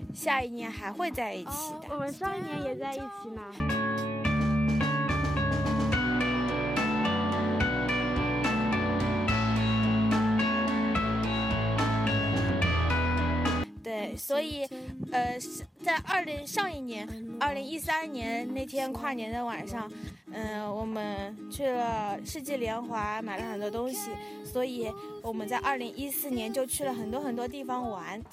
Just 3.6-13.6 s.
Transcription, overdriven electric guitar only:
5.92 6.21 B3 medium
5.92 6.20 D4 medium
5.92 6.19 F#4 medium
5.92 6.19 B4 loud
6.21 6.47 B3 medium
6.21 6.48 D4 medium
6.21 6.48 F#4 medium
6.21 6.48 B4 medium
6.48 6.76 B3 medium
6.48 6.76 D4 medium
6.48 6.76 F#4 medium
6.48 6.76 B4 medium
6.77 7.02 B3 medium
6.77 7.03 D4 medium
6.77 7.03 F#4 medium
6.77 7.03 B4 medium
7.03 7.32 B3 medium
7.03 7.32 D4 medium
7.03 7.31 F#4 medium
7.03 7.31 B4 medium
7.32 7.58 B3 medium
7.32 7.58 D4 medium
7.32 7.59 F#4 medium
7.32 7.59 B4 medium
7.59 7.87 B3 medium
7.59 7.88 D4 medium
7.59 7.88 F#4 medium
7.59 7.87 B4 medium
7.88 8.15 B3 medium
7.88 8.16 D4 medium
7.88 8.16 F#4 medium
7.88 8.16 B4 medium
8.17 8.44 B3 medium
8.17 8.44 D4 medium
8.17 8.43 F#4 medium
8.17 8.43 B4 medium
8.44 8.70 B3 medium
8.44 8.71 D4 medium
8.44 8.71 F#4 medium
8.44 8.71 B4 medium
8.71 9.00 B3 medium
8.71 8.99 D4 medium
8.71 8.99 F#4 medium
8.71 8.98 B4 medium
8.99 9.27 B3 medium
8.99 9.28 D4 medium
8.99 9.28 F#4 medium
8.99 9.27 B4 medium
9.27 9.55 A3 medium
9.27 9.55 C#4 loud
9.27 9.55 E4 loud
9.27 9.55 A4 loud
9.56 9.82 A3 medium
9.56 9.83 C#4 medium
9.56 9.83 E4 medium
9.56 9.84 A4 medium
9.83 10.11 A3 medium
9.83 10.11 C#4 medium
9.83 10.11 E4 medium
9.83 10.10 A4 medium
10.11 10.38 A3 medium
10.11 10.39 C#4 medium
10.11 10.39 E4 medium
10.11 10.39 A4 medium
10.39 10.66 A3 medium
10.39 10.66 C#4 medium
10.39 10.66 E4 medium
10.39 10.66 A4 loud
10.67 10.94 A3 medium
10.67 10.95 C#4 medium
10.67 10.95 E4 medium
10.67 10.95 A4 medium
10.96 11.23 A3 medium
10.96 11.23 C#4 medium
10.96 11.23 E4 loud
10.96 11.22 A4 loud
11.23 11.49 A3 medium
11.23 11.50 C#4 medium
11.23 11.50 E4 medium
11.23 11.51 A4 medium
11.50 11.77 A3 medium
11.50 11.77 C#4 medium
11.50 11.76 E4 medium
11.50 11.76 A4 medium
11.77 12.04 A3 medium
11.77 12.05 C#4 medium
11.77 12.05 E4 medium
11.77 12.05 A4 medium
12.05 12.33 A3 medium
12.05 12.32 C#4 medium
12.05 12.32 E4 medium
12.05 12.32 A4 medium
12.33 12.61 A3 medium
12.33 12.62 C#4 medium
12.33 12.61 E4 medium
12.33 12.62 A4 medium
12.62 12.90 E3 medium
12.62 12.90 B3 medium
12.62 12.90 D4 loud
12.62 12.90 G#4 loud
12.91 13.16 E3 medium
12.91 13.17 B3 medium
12.91 13.17 D4 medium
12.91 13.18 G#4 medium
13.17 13.45 E3 medium
13.17 13.45 B3 medium
13.17 13.45 D4 medium
13.17 13.45 G#4 medium
13.46 13.64 E3 medium
13.46 13.64 B3 medium
13.46 13.64 D4 medium
13.46 13.64 G#4 medium

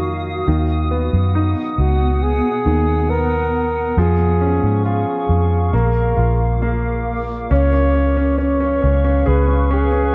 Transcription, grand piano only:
0.00 0.45 D#3 soft
0.00 0.44 A#3 soft
0.47 2.64 D#3 medium
0.91 2.61 B3 soft
1.35 3.05 D#4 soft
2.65 3.93 D#3 soft
3.09 3.94 B3 soft
3.98 5.69 F3 medium
4.41 5.69 C#4 soft
4.85 5.70 F4 soft
5.73 6.60 A#3 soft
6.17 7.47 F4 soft
6.62 7.48 A#3 soft
7.51 7.71 C#4 soft
7.73 7.93 C#4 soft
7.95 8.15 C#4 soft
8.17 8.37 C#4 soft
8.38 8.59 C#4 soft
8.60 8.81 C#4 soft
8.82 9.03 C#4 soft
9.05 9.46 C#4 soft
9.26 10.14 G#4 soft
9.48 9.69 C#4 soft
9.71 9.91 C#4 soft
9.92 10.12 C#4 soft

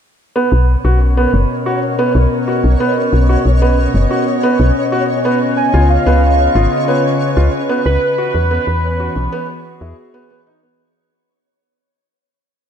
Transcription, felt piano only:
0.36 0.48 B3 medium
0.85 0.97 F#4 medium
1.17 1.30 B3 medium
1.66 1.78 F#4 medium
1.99 2.11 B3 medium
2.47 2.60 F#4 medium
2.80 2.92 B3 loud
3.29 3.41 F#4 medium
3.62 3.74 B3 loud
4.11 4.23 F#4 medium
4.43 4.56 B3 loud
4.92 5.04 F#4 medium
5.25 5.37 B3 loud
5.74 5.86 F4 medium
6.06 6.19 B3 loud
6.55 6.68 F4 medium
6.88 7.00 B3 medium
7.37 7.49 F4 medium
7.69 7.82 B3 medium
8.18 8.31 F#4 medium
8.51 8.63 B3 loud
9.00 9.12 F#4 medium
9.32 9.45 B3 loud
9.81 9.94 E4 medium
10.14 10.29 B3 loud
10.30 10.38 B3 loud
10.47 10.59 D#4 medium
10.63 10.78 B3 medium

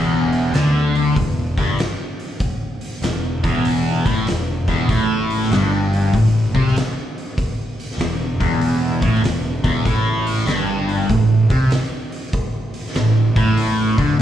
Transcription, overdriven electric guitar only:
0.00 0.53 E2 medium
0.53 1.15 D3 medium
1.16 1.49 E2 medium
1.58 1.78 G2 medium
3.04 3.36 E2 medium
3.43 4.05 E2 loud
4.05 4.26 A2 medium
4.28 4.60 E2 medium
4.68 4.89 E2 medium
4.89 5.51 A2 medium
5.52 6.13 G2 loud
6.14 6.47 A2 medium
6.54 6.75 C3 medium
8.00 8.33 E2 medium
8.40 9.02 E2 loud
9.02 9.23 A2 medium
9.22 9.56 E2 medium
9.64 9.85 E2 medium
9.85 10.47 A2 medium
10.47 11.09 G2 loud
11.09 11.42 A2 medium
11.50 11.71 C3 medium
12.96 13.28 A2 medium
13.36 13.97 A2 loud
13.98 14.18 D3 loud

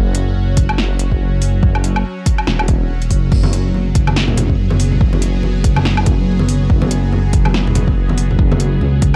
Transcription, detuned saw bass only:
0.00 0.35 F#1 medium
0.36 1.19 F#1 loud
1.21 2.04 F#1 loud
2.48 3.09 E1 loud
3.11 3.30 F#1 loud
3.32 3.73 F#1 loud
3.74 4.57 F#1 loud
4.59 5.42 F#1 loud
5.43 6.26 F#1 medium
6.28 6.68 F#1 loud
6.70 7.11 F#1 loud
7.12 7.95 F#1 loud
7.97 8.80 F#1 loud
8.81 9.16 C#2 medium

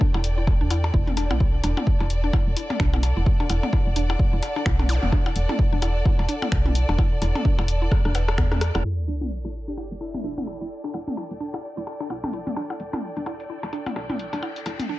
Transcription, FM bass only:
0.14 0.62 E1 loud
0.61 0.91 E2 medium
0.94 1.32 E1 loud
1.31 1.61 B1 loud
1.64 1.75 E1 loud
2.00 2.31 E1 loud
2.47 2.55 E1 medium
2.80 3.13 B1 loud
3.17 3.25 E1 medium
3.50 3.61 E1 medium
3.86 4.17 E1 loud
4.33 4.41 E1 loud
4.66 4.99 B1 loud
5.03 5.11 E1 medium
5.36 5.47 E1 medium
5.72 6.03 E1 medium
6.19 6.27 E1 loud
6.52 6.85 B1 loud
6.89 6.97 E1 medium
7.22 7.33 E1 loud
7.59 7.89 E1 medium
8.05 8.40 E1 loud
8.38 8.71 E2 medium
8.75 8.83 E1 medium
9.08 9.19 E1 medium
9.45 9.75 E1 medium
9.91 9.99 E1 loud
10.24 10.57 B1 loud
10.61 10.69 E1 medium
10.94 11.05 E1 medium
11.31 11.61 E1 medium
11.77 11.85 E1 medium
12.10 12.43 B1 loud
12.47 12.55 E1 medium
12.80 12.91 E1 medium
13.17 13.47 E1 medium
13.63 13.71 E1 loud
13.96 14.29 B1 loud
14.33 14.41 E1 medium
14.66 14.77 E1 medium

